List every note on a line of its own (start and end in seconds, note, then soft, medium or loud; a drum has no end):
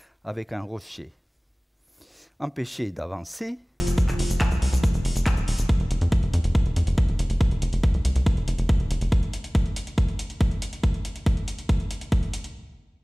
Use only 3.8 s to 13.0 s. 3.80 5.73 F3 medium
3.87 3.94 F1 medium
3.87 closed hi-hat medium
3.87 shaker medium
3.98 kick loud
3.98 closed hi-hat soft
3.98 shaker medium
4.09 4.15 F1 medium
4.09 clap soft
4.09 closed hi-hat soft
4.09 shaker soft
4.19 4.26 F1 loud
4.19 open hi-hat loud
4.30 4.36 F1 medium
4.30 closed hi-hat soft
4.30 shaker medium
4.40 kick loud
4.40 clap loud
4.40 closed hi-hat medium
4.40 shaker medium
4.51 4.58 C2 medium
4.51 closed hi-hat soft
4.51 shaker soft
4.62 4.69 C2 medium
4.62 open hi-hat loud
4.73 4.79 C2 medium
4.73 closed hi-hat soft
4.73 shaker medium
4.84 kick loud
4.84 closed hi-hat medium
4.84 shaker medium
4.94 5.01 F1 medium
4.94 closed hi-hat soft
4.94 shaker soft
5.05 5.11 F1 loud
5.05 open hi-hat loud
5.16 5.22 F1 loud
5.16 closed hi-hat medium
5.16 shaker medium
5.26 kick loud
5.26 clap loud
5.26 closed hi-hat soft
5.26 shaker medium
5.37 5.44 D#1 medium
5.37 closed hi-hat soft
5.37 shaker soft
5.48 5.54 D#1 loud
5.48 open hi-hat loud
5.58 5.65 D#1 medium
5.58 closed hi-hat soft
5.58 shaker medium
5.69 kick loud
5.69 closed hi-hat soft
5.80 5.86 F1 medium
5.80 closed hi-hat soft
5.91 5.97 F1 loud
5.91 closed hi-hat medium
6.01 6.08 F2 medium
6.01 closed hi-hat soft
6.12 kick loud
6.12 closed hi-hat medium
6.23 6.29 F1 medium
6.23 closed hi-hat soft
6.33 6.40 F2 loud
6.33 closed hi-hat medium
6.44 6.51 F1 medium
6.44 closed hi-hat medium
6.55 kick loud
6.55 closed hi-hat soft
6.66 6.72 F1 medium
6.66 closed hi-hat soft
6.76 6.83 F2 medium
6.76 closed hi-hat medium
6.87 6.94 F1 loud
6.87 closed hi-hat medium
6.98 kick loud
6.98 closed hi-hat soft
7.08 7.15 D#1 medium
7.08 closed hi-hat soft
7.19 7.26 F1 loud
7.19 closed hi-hat medium
7.30 7.36 F1 medium
7.30 closed hi-hat medium
7.41 kick loud
7.41 closed hi-hat medium
7.51 7.58 F1 medium
7.51 closed hi-hat soft
7.62 7.69 F1 medium
7.62 closed hi-hat medium
7.73 7.79 F1 medium
7.73 closed hi-hat medium
7.83 kick loud
7.83 closed hi-hat medium
7.94 8.01 C2 medium
7.94 closed hi-hat soft
8.05 8.11 C2 loud
8.05 closed hi-hat medium
8.16 8.22 C2 medium
8.16 closed hi-hat medium
8.26 kick loud
8.26 closed hi-hat medium
8.37 8.44 F1 medium
8.37 closed hi-hat soft
8.48 8.54 F1 loud
8.48 closed hi-hat medium
8.58 8.65 F1 loud
8.58 closed hi-hat soft
8.69 kick loud
8.69 closed hi-hat soft
8.80 8.86 F1 medium
8.80 closed hi-hat soft
8.91 8.97 F1 loud
8.91 closed hi-hat medium
9.01 9.08 F1 medium
9.01 closed hi-hat medium
9.12 kick loud
9.12 closed hi-hat medium
9.23 closed hi-hat soft
9.33 closed hi-hat medium
9.44 closed hi-hat medium
9.55 kick loud
9.55 closed hi-hat medium
9.66 closed hi-hat soft
9.76 closed hi-hat medium
9.87 closed hi-hat medium
9.98 kick loud
9.98 closed hi-hat medium
10.08 closed hi-hat soft
10.19 closed hi-hat medium
10.30 closed hi-hat medium
10.41 kick loud
10.41 closed hi-hat medium
10.51 closed hi-hat soft
10.62 closed hi-hat loud
10.73 closed hi-hat medium
10.83 kick loud
10.83 closed hi-hat medium
10.94 closed hi-hat soft
11.05 closed hi-hat medium
11.16 closed hi-hat medium
11.26 kick loud
11.26 closed hi-hat medium
11.37 closed hi-hat soft
11.48 closed hi-hat medium
11.59 closed hi-hat medium
11.69 kick loud
11.69 closed hi-hat medium
11.80 closed hi-hat soft
11.91 closed hi-hat medium
12.01 closed hi-hat medium
12.12 kick loud
12.12 closed hi-hat medium
12.23 closed hi-hat soft
12.34 closed hi-hat loud
12.44 closed hi-hat medium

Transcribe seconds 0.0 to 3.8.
avec un rocher. Empêché d'avancer,